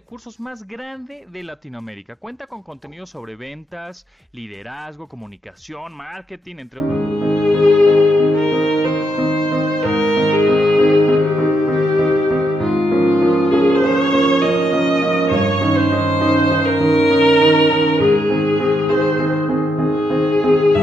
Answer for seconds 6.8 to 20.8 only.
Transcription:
Already playing: grand piano D#2 D#3 C#4 D#4
6.88 grand piano G#2, viola G#4
7.21 grand piano D#3 C4 D#4
7.53 grand piano D#3 C4 D#4
7.86 grand piano D#3 C4 D#4
8.19 grand piano D#3 C4 D#4
8.35 viola A#4
8.52 grand piano D#3 C4 D#4
8.84 grand piano D#3 C4 D#4, viola C5
9.17 grand piano D#3 C4 D#4
9.51 grand piano D#3 C4 D#4
9.83 grand piano G#2, viola A#4
10.16 grand piano D#3 C4 D#4
10.32 viola G#4
10.47 grand piano D#3 C4 D#4
10.78 grand piano D#3 C4 D#4
11.08 grand piano D#3 C4 D#4
11.22 viola G4
11.38 grand piano D#3 C4 D#4
11.68 grand piano D#3 C4 D#4
11.99 grand piano D#3 C4 D#4
12.30 grand piano D#3 C4 D#4
12.60 grand piano G#2, viola F4
12.91 grand piano F3 A#3 C#4
13.21 grand piano F3 A#3 C#4
13.51 grand piano F3 A#3 C#4, viola G#4
13.75 viola C5
13.83 grand piano F3 A#3 C#4
13.96 viola C#5
14.12 grand piano F3 A#3 C#4
14.42 grand piano F3 A#3 C#4, viola D#5
14.72 grand piano F3 A#3 C#4
15.01 grand piano F3 A#3 C#4
15.30 grand piano G2, viola C#5
15.61 grand piano D#3 C#4 D#4
15.75 viola C5
15.91 grand piano D#3 C#4 D#4
16.20 grand piano D#3 C#4 D#4
16.50 grand piano D#3 C#4 D#4
16.65 viola A#4
16.80 grand piano D#3 C#4 D#4
17.10 grand piano D#3 C#4 D#4
17.40 grand piano D#3 C#4 D#4
17.69 grand piano D#3 C#4 D#4
18.00 grand piano G#2, viola G#4
18.29 grand piano D#3 C4 G#4
18.59 grand piano D#3 C4 G#4
18.89 grand piano D#3 C4 G#4, viola C5
19.19 grand piano D#3 C4 G#4
19.48 grand piano D#3 C4 G#4
19.78 grand piano D#3 C4 G#4, viola G#4
20.10 grand piano D#3 C4 G#4
20.44 grand piano D#3 C4 G#4
20.75 grand piano G2, viola E5

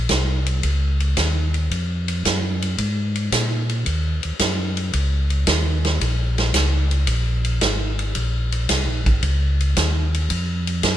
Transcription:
0.09 tonewheel organ C2, kick, snare, hi-hat pedal, ride
0.46 ride
0.63 tonewheel organ C#2, kick, ride
1.00 ride
1.17 tonewheel organ D#2, kick, snare, hi-hat pedal, ride
1.54 ride
1.71 tonewheel organ F2, kick, ride
2.08 ride
2.25 tonewheel organ F#2, kick, snare, hi-hat pedal, ride
2.62 ride
2.78 tonewheel organ G#2, kick, ride
3.16 ride
3.32 tonewheel organ A#2, kick, snare, hi-hat pedal, ride
3.69 ride
3.86 tonewheel organ D#2, kick, ride
4.23 tonewheel organ D#2, ride
4.39 tonewheel organ F#2, kick, snare, hi-hat pedal, ride
4.77 ride
4.93 tonewheel organ C#2, kick, ride
5.30 ride
5.47 tonewheel organ D#2, kick, snare, hi-hat pedal, ride
5.85 snare, ride
6.01 tonewheel organ A#1, kick, ride
6.38 snare, ride
6.54 tonewheel organ C#2, kick, snare, hi-hat pedal, ride
6.91 ride
7.07 tonewheel organ A#1, kick, ride
7.45 ride
7.61 tonewheel organ G#1, kick, snare, hi-hat pedal, ride
7.99 ride
8.15 tonewheel organ A#1, kick, ride
8.52 ride
8.69 tonewheel organ C2, kick, snare, hi-hat pedal, ride
8.85 tonewheel organ A#1
9.04 tonewheel organ G#1, kick, ride
9.23 tonewheel organ C#2, kick, ride
9.60 ride
9.77 tonewheel organ D#2, kick, snare, hi-hat pedal, ride
10.14 ride
10.30 tonewheel organ F2, kick, ride
10.67 ride
10.83 tonewheel organ F#2, kick, snare, hi-hat pedal, ride

